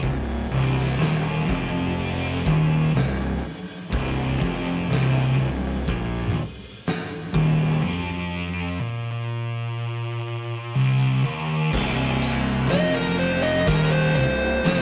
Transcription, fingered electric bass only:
0, 0, Header, 1, 2, 480
1, 0, Start_track
1, 0, Key_signature, -3, "minor"
1, 0, Tempo, 974026
1, 15, Time_signature, 4, 2, 24, 8
1, 5779, Key_signature, -3, "minor"
1, 7298, End_track
2, 0, Start_track
2, 0, Title_t, "Fingered electric bass"
2, 0, Program_c, 0, 33
2, 14, Note_on_c, 0, 24, 79
2, 238, Note_off_c, 0, 24, 0
2, 248, Note_on_c, 0, 24, 97
2, 475, Note_off_c, 0, 24, 0
2, 494, Note_on_c, 0, 27, 96
2, 718, Note_off_c, 0, 27, 0
2, 734, Note_on_c, 0, 29, 100
2, 1195, Note_off_c, 0, 29, 0
2, 1216, Note_on_c, 0, 27, 94
2, 1439, Note_off_c, 0, 27, 0
2, 1453, Note_on_c, 0, 24, 83
2, 1678, Note_off_c, 0, 24, 0
2, 1932, Note_on_c, 0, 24, 99
2, 2157, Note_off_c, 0, 24, 0
2, 2175, Note_on_c, 0, 29, 97
2, 2399, Note_off_c, 0, 29, 0
2, 2410, Note_on_c, 0, 24, 99
2, 2636, Note_off_c, 0, 24, 0
2, 2654, Note_on_c, 0, 24, 82
2, 2879, Note_off_c, 0, 24, 0
2, 2897, Note_on_c, 0, 34, 91
2, 3121, Note_off_c, 0, 34, 0
2, 3618, Note_on_c, 0, 27, 98
2, 3841, Note_off_c, 0, 27, 0
2, 5782, Note_on_c, 0, 24, 104
2, 6241, Note_off_c, 0, 24, 0
2, 6260, Note_on_c, 0, 29, 99
2, 6720, Note_off_c, 0, 29, 0
2, 6741, Note_on_c, 0, 27, 96
2, 6963, Note_off_c, 0, 27, 0
2, 6979, Note_on_c, 0, 24, 83
2, 7203, Note_off_c, 0, 24, 0
2, 7217, Note_on_c, 0, 29, 98
2, 7298, Note_off_c, 0, 29, 0
2, 7298, End_track
0, 0, End_of_file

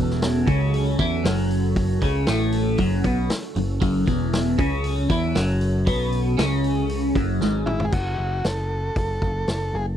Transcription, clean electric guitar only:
0, 0, Header, 1, 3, 480
1, 0, Start_track
1, 0, Key_signature, 3, "minor"
1, 0, Tempo, 514580
1, 1637, Time_signature, 4, 2, 24, 8
1, 9295, End_track
2, 0, Start_track
2, 0, Title_t, "Clean electric guitar"
2, 0, Program_c, 0, 27
2, 0, Note_on_c, 0, 40, 99
2, 426, Note_off_c, 0, 40, 0
2, 434, Note_on_c, 0, 49, 98
2, 908, Note_off_c, 0, 49, 0
2, 924, Note_on_c, 0, 52, 98
2, 1153, Note_off_c, 0, 52, 0
2, 1156, Note_on_c, 0, 42, 108
2, 1869, Note_off_c, 0, 42, 0
2, 1886, Note_on_c, 0, 49, 97
2, 2114, Note_off_c, 0, 49, 0
2, 2118, Note_on_c, 0, 45, 103
2, 2590, Note_off_c, 0, 45, 0
2, 2596, Note_on_c, 0, 42, 93
2, 2829, Note_off_c, 0, 42, 0
2, 2836, Note_on_c, 0, 47, 92
2, 3069, Note_off_c, 0, 47, 0
2, 3324, Note_on_c, 0, 42, 77
2, 3512, Note_off_c, 0, 42, 0
2, 3552, Note_on_c, 0, 42, 104
2, 3785, Note_off_c, 0, 42, 0
2, 3788, Note_on_c, 0, 40, 100
2, 4265, Note_off_c, 0, 40, 0
2, 4272, Note_on_c, 0, 49, 104
2, 4747, Note_off_c, 0, 49, 0
2, 4754, Note_on_c, 0, 52, 94
2, 4988, Note_off_c, 0, 52, 0
2, 4993, Note_on_c, 0, 42, 113
2, 5467, Note_off_c, 0, 42, 0
2, 5469, Note_on_c, 0, 47, 99
2, 5942, Note_off_c, 0, 47, 0
2, 5946, Note_on_c, 0, 49, 106
2, 6663, Note_off_c, 0, 49, 0
2, 6672, Note_on_c, 0, 42, 95
2, 6906, Note_off_c, 0, 42, 0
2, 6918, Note_on_c, 0, 44, 113
2, 7390, Note_off_c, 0, 44, 0
2, 9295, End_track
3, 0, Start_track
3, 0, Title_t, "Muted clean electric guitar strokes"
3, 3074, Note_on_c, 9, 29, 62
3, 3167, Note_off_c, 9, 29, 0
3, 9295, End_track
0, 0, End_of_file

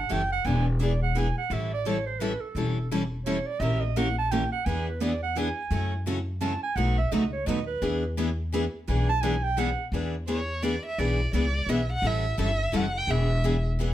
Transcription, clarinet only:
0, 0, Header, 1, 2, 480
1, 0, Start_track
1, 0, Tempo, 351083
1, 610, Time_signature, 3, 2, 24, 8
1, 19045, End_track
2, 0, Start_track
2, 0, Title_t, "Clarinet"
2, 0, Program_c, 0, 71
2, 0, Note_on_c, 0, 78, 93
2, 171, Note_on_c, 0, 79, 104
2, 192, Note_off_c, 0, 78, 0
2, 432, Note_off_c, 0, 79, 0
2, 440, Note_on_c, 0, 78, 105
2, 625, Note_on_c, 0, 80, 102
2, 646, Note_off_c, 0, 78, 0
2, 912, Note_off_c, 0, 80, 0
2, 928, Note_on_c, 0, 71, 56
2, 1123, Note_on_c, 0, 74, 74
2, 1144, Note_off_c, 0, 71, 0
2, 1395, Note_off_c, 0, 74, 0
2, 1404, Note_on_c, 0, 78, 98
2, 1613, Note_on_c, 0, 80, 90
2, 1634, Note_off_c, 0, 78, 0
2, 1879, Note_off_c, 0, 80, 0
2, 1887, Note_on_c, 0, 78, 96
2, 2090, Note_on_c, 0, 76, 83
2, 2110, Note_off_c, 0, 78, 0
2, 2363, Note_off_c, 0, 76, 0
2, 2373, Note_on_c, 0, 74, 101
2, 2555, Note_on_c, 0, 73, 85
2, 2576, Note_off_c, 0, 74, 0
2, 2812, Note_off_c, 0, 73, 0
2, 2820, Note_on_c, 0, 72, 93
2, 3000, Note_on_c, 0, 71, 84
2, 3020, Note_off_c, 0, 72, 0
2, 3291, Note_on_c, 0, 69, 93
2, 3312, Note_off_c, 0, 71, 0
2, 3963, Note_off_c, 0, 69, 0
2, 4450, Note_on_c, 0, 73, 87
2, 4731, Note_on_c, 0, 74, 106
2, 4752, Note_off_c, 0, 73, 0
2, 4922, Note_on_c, 0, 76, 104
2, 4942, Note_off_c, 0, 74, 0
2, 5206, Note_on_c, 0, 75, 100
2, 5226, Note_off_c, 0, 76, 0
2, 5429, Note_on_c, 0, 78, 88
2, 5450, Note_off_c, 0, 75, 0
2, 5713, Note_off_c, 0, 78, 0
2, 5719, Note_on_c, 0, 81, 113
2, 5898, Note_on_c, 0, 79, 95
2, 5919, Note_off_c, 0, 81, 0
2, 6175, Note_off_c, 0, 79, 0
2, 6184, Note_on_c, 0, 78, 102
2, 6363, Note_on_c, 0, 80, 91
2, 6384, Note_off_c, 0, 78, 0
2, 6660, Note_off_c, 0, 80, 0
2, 6676, Note_on_c, 0, 71, 76
2, 6863, Note_on_c, 0, 74, 77
2, 6883, Note_off_c, 0, 71, 0
2, 7143, Note_off_c, 0, 74, 0
2, 7151, Note_on_c, 0, 78, 99
2, 7348, Note_on_c, 0, 80, 95
2, 7368, Note_off_c, 0, 78, 0
2, 8299, Note_off_c, 0, 80, 0
2, 8769, Note_on_c, 0, 81, 91
2, 9043, Note_off_c, 0, 81, 0
2, 9067, Note_on_c, 0, 80, 106
2, 9243, Note_on_c, 0, 78, 89
2, 9264, Note_off_c, 0, 80, 0
2, 9536, Note_off_c, 0, 78, 0
2, 9544, Note_on_c, 0, 76, 98
2, 9734, Note_on_c, 0, 75, 82
2, 9755, Note_off_c, 0, 76, 0
2, 10007, Note_off_c, 0, 75, 0
2, 10015, Note_on_c, 0, 73, 98
2, 10212, Note_on_c, 0, 75, 111
2, 10232, Note_off_c, 0, 73, 0
2, 10478, Note_off_c, 0, 75, 0
2, 10486, Note_on_c, 0, 71, 94
2, 11115, Note_off_c, 0, 71, 0
2, 12156, Note_on_c, 0, 80, 89
2, 12419, Note_off_c, 0, 80, 0
2, 12434, Note_on_c, 0, 81, 127
2, 12600, Note_on_c, 0, 80, 101
2, 12621, Note_off_c, 0, 81, 0
2, 12894, Note_on_c, 0, 79, 107
2, 12915, Note_off_c, 0, 80, 0
2, 13109, Note_on_c, 0, 78, 91
2, 13129, Note_off_c, 0, 79, 0
2, 13488, Note_off_c, 0, 78, 0
2, 19045, End_track
0, 0, End_of_file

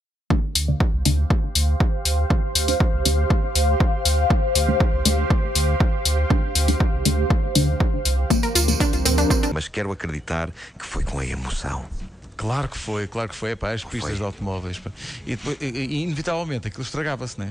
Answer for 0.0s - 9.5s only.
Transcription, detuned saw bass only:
0, 0, Header, 1, 2, 480
1, 0, Start_track
1, 0, Key_signature, -1, "minor"
1, 0, Tempo, 500000
1, 293, Time_signature, 4, 2, 24, 8
1, 9136, End_track
2, 0, Start_track
2, 0, Title_t, "Detuned saw bass"
2, 0, Program_c, 0, 39
2, 532, Note_on_c, 0, 38, 93
2, 719, Note_off_c, 0, 38, 0
2, 894, Note_on_c, 0, 36, 80
2, 986, Note_off_c, 0, 36, 0
2, 1012, Note_on_c, 0, 38, 100
2, 1199, Note_off_c, 0, 38, 0
2, 1492, Note_on_c, 0, 38, 93
2, 1679, Note_off_c, 0, 38, 0
2, 1972, Note_on_c, 0, 38, 97
2, 2159, Note_off_c, 0, 38, 0
2, 2452, Note_on_c, 0, 38, 103
2, 2639, Note_off_c, 0, 38, 0
2, 2814, Note_on_c, 0, 36, 81
2, 2906, Note_off_c, 0, 36, 0
2, 2932, Note_on_c, 0, 38, 99
2, 3119, Note_off_c, 0, 38, 0
2, 3412, Note_on_c, 0, 38, 98
2, 3599, Note_off_c, 0, 38, 0
2, 3892, Note_on_c, 0, 38, 100
2, 4079, Note_off_c, 0, 38, 0
2, 4373, Note_on_c, 0, 38, 99
2, 4559, Note_off_c, 0, 38, 0
2, 4734, Note_on_c, 0, 36, 83
2, 4826, Note_off_c, 0, 36, 0
2, 4852, Note_on_c, 0, 38, 105
2, 5039, Note_off_c, 0, 38, 0
2, 5333, Note_on_c, 0, 38, 93
2, 5519, Note_off_c, 0, 38, 0
2, 5812, Note_on_c, 0, 38, 101
2, 5999, Note_off_c, 0, 38, 0
2, 6292, Note_on_c, 0, 38, 94
2, 6479, Note_off_c, 0, 38, 0
2, 6655, Note_on_c, 0, 36, 81
2, 6746, Note_off_c, 0, 36, 0
2, 6772, Note_on_c, 0, 38, 107
2, 6959, Note_off_c, 0, 38, 0
2, 7252, Note_on_c, 0, 38, 96
2, 7439, Note_off_c, 0, 38, 0
2, 7732, Note_on_c, 0, 36, 80
2, 7919, Note_off_c, 0, 36, 0
2, 8211, Note_on_c, 0, 38, 94
2, 8398, Note_off_c, 0, 38, 0
2, 8574, Note_on_c, 0, 36, 81
2, 8665, Note_off_c, 0, 36, 0
2, 8692, Note_on_c, 0, 38, 107
2, 8879, Note_off_c, 0, 38, 0
2, 9136, End_track
0, 0, End_of_file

